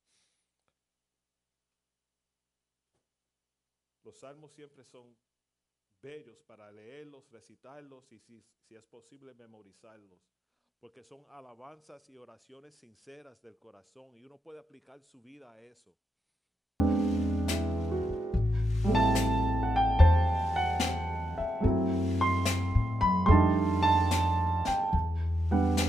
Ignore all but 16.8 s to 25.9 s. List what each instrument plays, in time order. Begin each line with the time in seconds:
Already playing: upright bass E2, grand piano G#3 B3 C4 D4 D5
17.48 grand piano E4, snare, hi-hat pedal
17.92 grand piano F#4
18.09 muted upright bass stroke
18.31 upright bass A1, brush sweep
18.84 grand piano G3 A3
18.92 grand piano C4 E4 A5
19.15 snare, hi-hat pedal
19.63 grand piano F#5
19.76 grand piano G5
19.97 upright bass E2, grand piano C5 A5, brush sweep
20.56 grand piano F#5
20.80 snare, hi-hat pedal
21.38 grand piano E5, muted upright bass stroke
21.60 upright bass F#2, grand piano F#3 A3 C4, brush sweep
21.66 grand piano E4
22.21 grand piano C6
22.45 snare, hi-hat pedal
22.75 upright bass A2
23.01 upright bass F#2, grand piano B5
23.26 upright bass F2, grand piano G3 A3 C6, brush sweep
23.30 grand piano D4 D#4 A5
23.83 grand piano A5
24.11 snare, hi-hat pedal
24.65 grand piano G5, muted upright bass stroke, snare
24.93 upright bass E2, brush sweep
25.51 grand piano G3 B3 D4 F#5
25.77 snare, hi-hat pedal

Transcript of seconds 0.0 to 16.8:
Los salmos siempre son bellos para leerlos, recitarlos y si, es posible memorizarlos, porque son alabanzas y oraciones sinceras del corazón y uno puede aplicar su vida a eso.